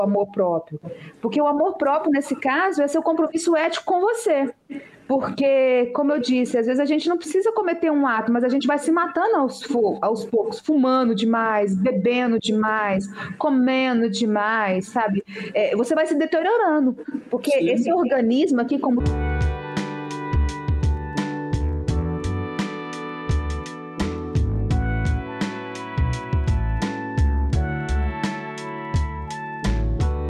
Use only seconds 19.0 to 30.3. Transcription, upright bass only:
X:1
M:4/4
L:1/16
Q:"Swing 16ths" 1/4=85
K:D
V:1 name="Upright bass" clef=bass
D,,3 z4 C,, z2 D,,2 z2 ^D,,2 | E,,2 F,, z4 z D,,2 z2 E,,2 ^G,,,2 | A,,,3 z4 B,,, z2 A,,,2 z2 C,,2 | D,,2 C,, z4 z D,,2 z2 A,,,2 D,,2 |]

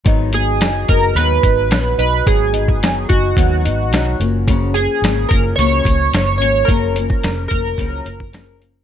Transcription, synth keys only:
X:1
M:4/4
L:1/8
Q:1/4=109
K:G#dor
V:1 name="Synth keys"
z G2 A B3 B | G3 F4 z | z G2 A c3 c | A3 A4 z |]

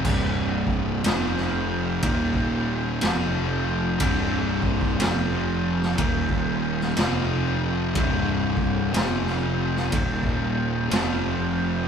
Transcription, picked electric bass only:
X:1
M:4/4
L:1/8
Q:"Swing" 1/4=61
K:Fdor
V:1 name="Picked electric bass" clef=bass
C,,,2 F,,,2 E,,,2 F,,,2 | C,,,2 F,,,2 E,,,2 F,,,2 | C,,,2 F,,,2 E,,,2 F,,,2 |]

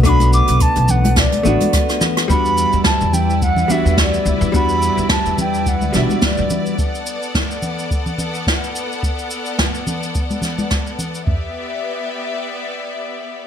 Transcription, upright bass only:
X:1
M:4/4
L:1/16
Q:"Swing 16ths" 1/4=107
K:Em
V:1 name="Upright bass" clef=bass
B,,,2 z B,,, z B,,,3 z2 A,,, z4 z | E,,2 z E,, z E,,4 z2 E,,2 z D,, E,,- | E,,2 z E,, z E,,4 D,, B,,, z2 E,, z2 | z16 |
z16 | z16 |]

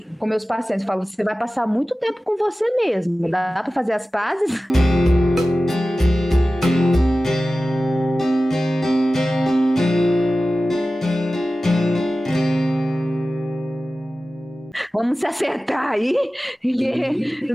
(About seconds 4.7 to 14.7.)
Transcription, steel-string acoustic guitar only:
X:1
M:4/4
L:1/8
Q:1/4=96
K:Cm
V:1 name="Steel-string acoustic guitar"
[F,,C,F,A,FG]3 [F,A,FG] [F,A,FG] [F,A,FG] [F,,C,F,A,FG] [CEG] | [C,E,CEG]3 [CEG] [E,CEG] [CEG] [C,E,CEG] [CEG] | [B,,F,A,DF]3 [A,DF] [F,A,DF] [A,DF] [B,,F,A,DF] [A,DF] | [C,E,CEG]8 |]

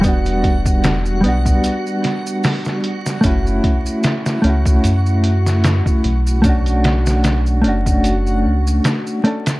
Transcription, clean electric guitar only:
X:1
M:4/4
L:1/16
Q:"Swing 16ths" 1/4=75
K:F#phr
V:1 name="Clean electric guitar"
[G,B,DF]6 [G,B,DF]8- [G,B,DF]2 | [A,CEF]6 [A,CEF]8- [A,CEF]2 | [A,CDF]6 [A,CDF]8 [A,CDA] z |]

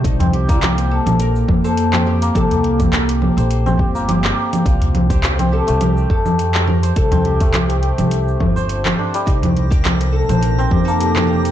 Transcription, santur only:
X:1
M:4/4
L:1/16
Q:"Swing 16ths" 1/4=104
K:Cdor
V:1 name="Santur"
z C G B, G z6 c z C G B, | G z6 c z C G B, G z3 | z3 c z C G A, G z6 c | z C G A, G z4 z A, c z c D G, |
G z6 c z C G B, G z3 |]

